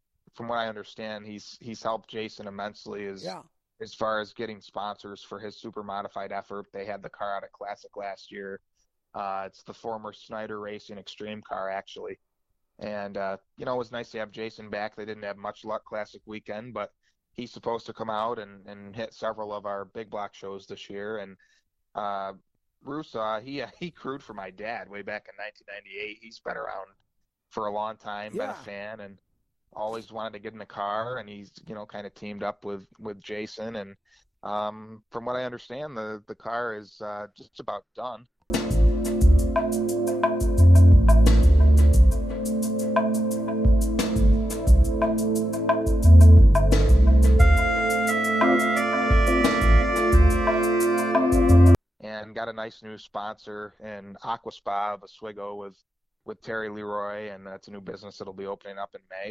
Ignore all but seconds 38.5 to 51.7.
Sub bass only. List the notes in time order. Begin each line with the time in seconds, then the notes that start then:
38.70 A1
39.22 D2
40.58 F2
40.92 A1
41.43 D2
41.94 C2
44.16 G1
44.67 C2
46.04 E2
46.37 G1
46.89 C2
47.40 D2
49.61 A1
50.13 D2
51.49 F2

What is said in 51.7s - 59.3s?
and got a nice new sponsor in Aqua Spa of Oswego with with Terry Leroy, and that's a new business that'll be opening up in May.